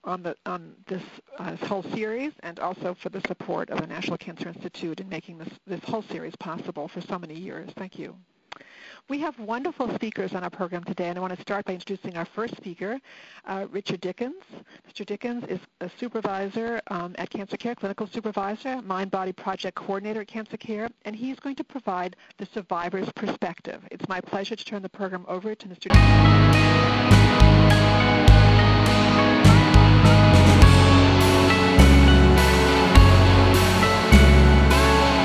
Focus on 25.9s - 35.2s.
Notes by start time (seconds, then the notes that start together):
25.93 G#1 G#2 D#3 G#3 B3 D#4 G#4 D#5, kick, crash
26.25 E5
26.52 G#3 B3 D#4 G#4 D#5, crash
27.11 G#1 G#2 D#3 G#3 B3 D#4 G#4 B4, snare, crash
27.40 G#1 G#3 B3 D#4 G#4, kick
27.70 G#3 B3 D#4 G#4 G#5, snare, crash
28.00 F#5
28.28 G#1 G#2 D#3 G#3 B3 D#4 G#4, kick, crash
28.59 D#5
28.86 G#3 B3 D#4 G#4, crash
29.19 C#5
29.44 G#1 G#2 D#3 G#3 B3 D#4 G#4, snare, crash
29.48 B4
29.74 G#1 G#3 B3 D#4 G#4, kick
30.03 G#1 G#3 B3 D#4 G#4 B4, snare
30.33 F#1, snare
30.48 snare
30.61 F#1 F#2 C#3 F#3 A3 C#4 A4 C#5, kick, crash
30.91 F#3 A3 C#4 A4
31.20 F#3 A3 C#4 A4, open hi-hat
31.48 F#3 A3 C#4 A4 E5
31.78 C#2 F#5, snare, open hi-hat
32.08 F#5
32.36 F#3 A3 C#4 A4 B4, open hi-hat
32.67 F#3 A3 C#4 A4
32.95 F#1 F#2 C#3 F#3 A3 C#4 A4 C#5, kick, open hi-hat
33.25 F#3 A3 C#4 A4
33.54 F#3 A3 C#4 A4, open hi-hat
33.83 F#3 A3 C#4 A4 E5
34.12 C#2 F#5, snare, open hi-hat
34.70 F#3 A3 C#4 A4 C#5, open hi-hat
35.00 F#3 A3 C#4 A4
35.18 B4